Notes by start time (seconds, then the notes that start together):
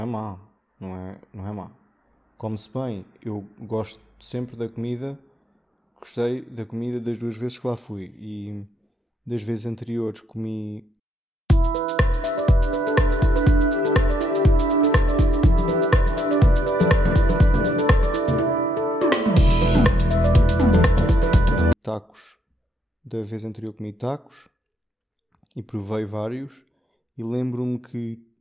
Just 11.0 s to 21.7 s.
11.50 D4 E4 G4 E5, kick, cabasa
11.64 cabasa
11.74 B4, cabasa
11.89 cabasa
11.99 kick, cross-stick, cabasa
12.13 cabasa
12.24 E5, cabasa
12.38 D5, cabasa
12.48 B4, kick, cabasa
12.62 cabasa
12.73 B4, cabasa
12.87 A4, cabasa
12.97 B4, kick, cross-stick, cabasa
13.12 cabasa
13.22 E4, kick, cabasa
13.36 B4, cabasa
13.47 kick, cabasa
13.61 cabasa
13.72 cabasa
13.85 A4, cabasa
13.96 kick, cross-stick, cabasa
14.10 D5, cabasa
14.20 E4, cabasa
14.35 cabasa
14.45 E4, kick, cabasa
14.59 cabasa
14.70 cabasa
14.83 A4, cabasa
14.94 kick, cross-stick, cabasa
15.08 D5, cabasa
15.19 E4, kick, cabasa
15.33 cabasa
15.43 E4 D5, kick, high conga, cabasa
15.58 high conga, cabasa
15.68 B4, muted conga, cabasa
15.82 cabasa
15.93 kick, cross-stick, cabasa
16.06 muted conga, cabasa
16.17 E5, cabasa
16.31 D5, cabasa
16.42 B4, kick, muted conga, low conga, cabasa
16.56 cabasa
16.66 B4, cabasa
16.80 A4, muted conga, high conga, cabasa
16.91 kick, cross-stick, cabasa
17.05 high conga, low conga, cabasa
17.15 E4, kick, cabasa
17.29 B4, muted conga, high conga, cabasa
17.40 kick, high conga, cabasa
17.54 low conga, cabasa
17.64 muted conga, cabasa
17.78 A4, cabasa
17.89 kick, cross-stick, cabasa
18.03 D5, muted conga, cabasa
18.14 E4, cabasa
18.28 low conga, cabasa
18.38 E4
18.77 A4
19.01 D5, high tom
19.12 E4, snare
19.26 mid tom
19.36 E1 G3 E4 D5, kick, closed hi-hat, crash, high conga, cabasa
19.50 closed hi-hat, cabasa
19.61 B4, muted conga, cabasa
19.75 mid tom, high conga, cabasa
19.86 kick, cross-stick, closed hi-hat, cabasa
20.00 closed hi-hat, muted conga, cabasa
20.10 E5, cabasa
20.24 D5, cabasa
20.35 B4, kick, closed hi-hat, muted conga, low conga, cabasa
20.49 closed hi-hat, cabasa
20.60 B4, mid tom, cabasa
20.73 A4, muted conga, high conga, cabasa
20.84 kick, cross-stick, closed hi-hat, cabasa
20.97 closed hi-hat, high conga, low conga, cabasa
21.09 E4, kick, cabasa
21.22 B4, muted conga, high conga, cabasa
21.33 E1, kick, closed hi-hat, high conga, cabasa
21.47 closed hi-hat, high conga, low conga, cabasa
21.58 E2, muted conga, cabasa